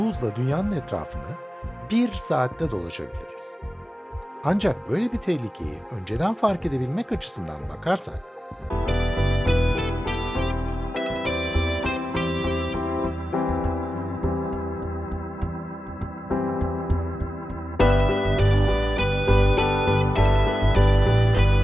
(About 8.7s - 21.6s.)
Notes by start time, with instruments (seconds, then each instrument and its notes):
Already playing: grand piano E3 B3 E4 G4 A4 B4, tonewheel organ G3 B3 E4
8.72 upright bass E1
8.86 upright bass E1, grand piano B3 E4 G4 B4, lead electric guitar D5
9.16 upright bass F#1, grand piano B3 E4 G4 B4
9.45 upright bass E1, grand piano B3 E4 G4 B4, lead electric guitar B4
9.75 upright bass E1, grand piano B3 E4 G4 B4
9.79 lead electric guitar A4
10.05 upright bass E1, grand piano B3 E4 G4 A4, lead electric guitar G4
10.35 upright bass E1, grand piano E3 C4 E4 G4 C5, tonewheel organ C4
10.94 grand piano C4 E4 G4 B4, lead electric guitar E5
11.10 upright bass E2
11.24 upright bass E2, grand piano C4 E4 G4 C5, lead electric guitar D5
11.54 upright bass E2, grand piano C4 E4 G4 D5
11.83 upright bass E2, grand piano C4 E4 G4 C5, lead electric guitar C5
12.14 upright bass E2, grand piano C4 E4 G4 C5, lead electric guitar G4
12.44 upright bass E2, grand piano C4 E4 G4 C5
12.74 upright bass E2, grand piano C4 E4 G4 C5
13.03 upright bass E2, tonewheel organ G3 C4 E4
13.33 grand piano E3 G3 C4
13.49 upright bass E2
13.64 upright bass E2
13.94 upright bass F#2
14.23 upright bass E2, grand piano E3 G3 C4
14.52 upright bass E2
14.82 upright bass E2
15.11 upright bass E2
15.41 upright bass E2
15.86 upright bass E2
16.01 upright bass E2
16.30 upright bass F#2, grand piano E3 G3 C4
16.61 upright bass E2
16.90 upright bass E2
17.20 upright bass E2
17.50 upright bass E2
17.79 upright bass G1, grand piano G2 G3 B3 D4 G4 B4, tonewheel organ G3 B3 D4, lead electric guitar E5
18.09 grand piano G3 B3 D4 G4 B4
18.25 upright bass G1
18.38 upright bass G1, grand piano G3 B3 D4 G4 D5, lead electric guitar D5
18.68 upright bass A1, grand piano G3 B3 D4 G4 B4
18.97 upright bass G1, grand piano G3 B3 D4 G4 B4, lead electric guitar B4
19.27 upright bass G1, grand piano G3 B3 D4 G4 B4
19.57 upright bass G1, grand piano G3 B3 D4 G4 A4, lead electric guitar B4
19.87 upright bass G1, grand piano G3 B3 D4 G4 B4
20.16 upright bass G1, grand piano G2 G3 B3 D4 G4 A4, tonewheel organ E4, lead electric guitar E5
20.46 grand piano G3 B3 D4 G4 B4
20.62 upright bass G1
20.76 upright bass G1, grand piano G3 B3 D4 G4 B4, lead electric guitar D5
21.06 upright bass A1, grand piano G3 B3 D4 G4 B4
21.35 upright bass G1, grand piano G3 B3 D4 G4 B4, lead electric guitar B4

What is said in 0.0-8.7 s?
hızla dünyanın etrafını bir saatte dolaşabiliriz. Ancak böyle bir tehlikeyi önceden fark edebilmek açısından bakarsak,